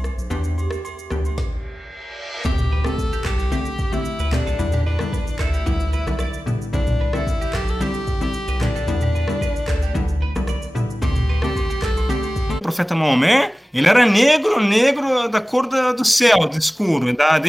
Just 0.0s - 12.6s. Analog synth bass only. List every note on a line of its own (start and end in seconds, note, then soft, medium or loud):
0.18 0.27 B1 medium
0.31 0.69 E2 loud
1.11 1.30 D2 loud
2.45 2.83 D2 loud
3.25 3.54 C2 medium
4.19 4.38 D2 medium
4.46 4.55 B1 loud
4.59 4.97 E2 loud
5.40 5.59 D2 loud
5.66 5.95 D2 loud
6.07 6.26 B1 medium
6.73 7.11 C2 loud
7.54 7.83 B1 medium
8.48 8.67 C2 medium
8.75 8.84 B1 medium
8.88 9.26 E2 loud
9.68 9.87 D2 loud
9.95 10.24 D2 medium
10.36 10.55 B1 medium
11.02 11.40 D2 loud
11.83 12.11 C2 medium